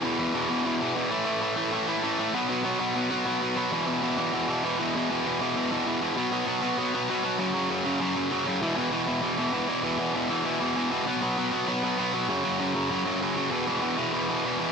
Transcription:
\new Staff \with { instrumentName = "Distorted electric guitar" } { \clef bass \time 4/4 \key b \mixolydian \tempo 4 = 196 <e, b, e>8 <e, b, e>8 <e, b, e>8 <e, b, e>8 <e, b, e>8 <e, b, e>8 <e, b, e>8 <a, e a>8 | <a, e a>8 <a, e a>8 <a, e a>8 <a, e a>8 <a, e a>8 <a, e a>8 <a, e a>8 <b, fis b>8 | <b, fis b>8 <b, fis b>8 <b, fis b>8 <b, fis b>8 <b, fis b>8 <b, fis b>8 <b, fis b>8 <b, fis b>8 | <e, b, e>8 <e, b, e>8 <e, b, e>8 <e, b, e>8 <e, b, e>8 <e, b, e>8 <e, b, e>8 <e, b, e>8 |
<e, b, e>8 <e, b, e>8 <e, b, e>8 <e, b, e>8 <e, b, e>8 <e, b, e>8 <e, b, e>8 <e, b, e>8 | <b, fis b>8 <b, fis b>8 <b, fis b>8 <b, fis b>8 <b, fis b>8 <b, fis b>8 <b, fis b>8 <b, fis b>8 | <fis, cis fis>8 <fis, cis fis>8 <fis, cis fis>8 <fis, cis fis>8 <fis, cis fis>8 <fis, cis fis>8 <fis, cis fis>8 <fis, cis fis>8 | <e, b, e>8 <e, b, e>8 <e, b, e>8 <e, b, e>8 <e, b, e>8 <e, b, e>8 <e, b, e>8 <e, b, e>8 |
<e, b, e>8 <e, b, e>8 <e, b, e>8 <e, b, e>8 <e, b, e>8 <e, b, e>8 <e, b, e>8 <e, b, e>8 | <b, fis b>8 <b, fis b>8 <b, fis b>8 <b, fis b>8 <b, fis b>8 <b, fis b>8 <b, fis b>8 <b, fis b>8 | <fis, cis fis>8 <fis, cis fis>8 <fis, cis fis>8 <fis, cis fis>8 <fis, cis fis>8 <fis, cis fis>8 <fis, cis fis>8 <fis, cis fis>8 | <e, b, e>8 <e, b, e>8 <e, b, e>8 <e, b, e>8 <e, b, e>8 <e, b, e>8 <e, b, e>8 <e, b, e>8 | }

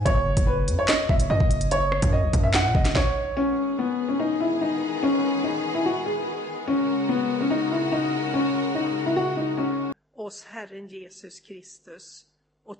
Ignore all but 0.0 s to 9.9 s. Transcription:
<<
  \new Staff \with { instrumentName = "Grand piano" } { \time 4/4 \key gis \minor \tempo 4 = 145 cis''4 b'8. cis''16 dis''8 e''8 dis''4 | cis''4 dis''8. e''16 fis''8 dis''8 cis''4 | cis'4 b8. cis'16 dis'8 e'8 dis'4 | cis'4 dis'8. e'16 fis'8 gis'4. |
cis'4 b8. cis'16 dis'8 e'8 dis'4 | cis'4 dis'8. e'16 fis'8 dis'8 cis'4 | }
  \new Staff \with { instrumentName = "String section" } { \time 4/4 \key gis \minor << { r1 | r1 | <dis b gis'>1~ | <dis b gis'>1 |
<cis fis' ais'>1~ | <cis fis' ais'>1 | } \\ { r1 | r1 | gis1~ | gis1~ |
gis1~ | gis1 | } >> }
  \new Staff \with { instrumentName = "808-style bass" } { \clef bass \time 4/4 \key gis \minor fis,,8. fis,,8. fis,16 r8. fis,,8 fis,16 fis,,8.~ | fis,,8. fis,8 ais,,16 fis,8. ais,16 fis,,8 r4 | r1 | r1 |
r1 | r1 | }
  \new DrumStaff \with { instrumentName = "Drums" } \drummode { \time 4/4 <hh bd>8. <hh bd>16 r8 hh8 <hc hh sn>8 bd16 hh16 r16 bd16 hh16 hh16 | hh8 ss16 <hh bd>16 r8 <hh bd>8 <hc hh sn>8 bd16 <hh sn>16 <bd sn>4 | r4 r4 r4 r4 | r4 r4 r4 r4 |
r4 r4 r4 r4 | r4 r4 r4 r4 | }
>>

